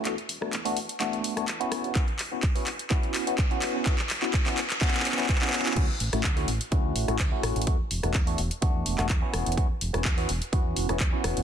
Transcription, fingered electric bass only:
X:1
M:4/4
L:1/16
Q:"Swing 16ths" 1/4=126
K:Bdor
V:1 name="Fingered electric bass" clef=bass
E,, z E,,, E,,, E,,2 E,,, z E,,2 E,,, E,,, E,, z E,,, E,,, | z2 E,,, E,,, z2 E,,, z E,,2 E,,, E,,, z2 E,,, E,,, | z2 E,,, E,,, z2 E,,, z3 E,,, E,,, E,,2 E,,, E,,, | D,, z A,,, A,,, z2 A,,, z D,,2 A,,, A,,, D,, z A,,, A,,, |
z2 E,,, E,,, E,,2 E,,, z E,,2 E,,, E,,, E,, z E,,, E,,, | z2 E,,, E,,, E,,2 E,,, z E,,2 E,,, E,,, z2 E,,, E,,, |]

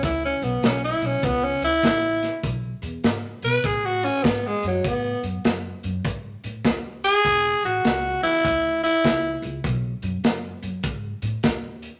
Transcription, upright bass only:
X:1
M:4/4
L:1/8
Q:"Swing" 1/4=100
K:Emix
V:1 name="Upright bass" clef=bass
D,, B,,, B,,, B,,, C,, D,, A,,,2 | B,,, E,, G,, B,, A,,2 G,, F,, | A,, F,, F,, F,, G,, A,, ^D,,2 | E,,, A,,, C,, E,, D,,2 C,, C,, |
B,,, F,, F,, F,, G,, A,, ^D,,2 |]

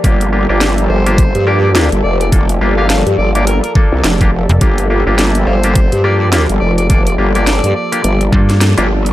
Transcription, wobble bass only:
X:1
M:4/4
L:1/16
Q:"Swing 16ths" 1/4=105
K:Gm
V:1 name="Wobble bass" clef=bass
G,,,3 G,,,3 G,,,3 G,,4 G,,, F,,,2- | F,,,2 G,,,3 G,, G,,,3 z2 C,, F,,,3 z | G,,,3 G,,,3 G,,,3 G,,4 G,,, F,,,2- | F,,,2 G,,,3 G,, z2 G,,,2 z3 G,,,3 |]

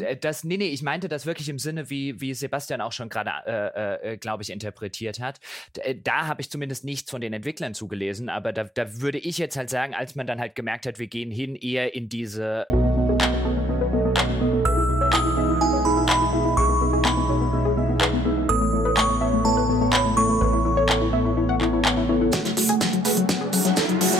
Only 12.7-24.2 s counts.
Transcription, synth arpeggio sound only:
X:1
M:4/4
L:1/16
Q:1/4=125
K:F#dor
V:1 name="Synth arpeggio sound"
F B, B, G B, B, A B, B, B B, B, c B, B, B, | B E E c E E e E E c E E d E E E | G B, B, G B, B, c B, B, G B, B, B B, B, B, | A A, A, B A, A, e A, A, B A, A, c A, A, A, |
B E E c E E e E E f E E f E E E | F F, F, G F, F, B F, F, G F, F, A F, F, F, |]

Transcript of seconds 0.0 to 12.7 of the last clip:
Äh, das, nee, nee, ich meinte das wirklich im Sinne, wie, wie Sebastian auch schon gerade, äh, äh, glaube ich, interpretiert hat. Äh, da habe ich zumindest nichts von den Entwicklern zugelesen, aber da, da würde ich jetzt halt sagen, als man dann halt gemerkt hat, wir gehen hin eher in diese,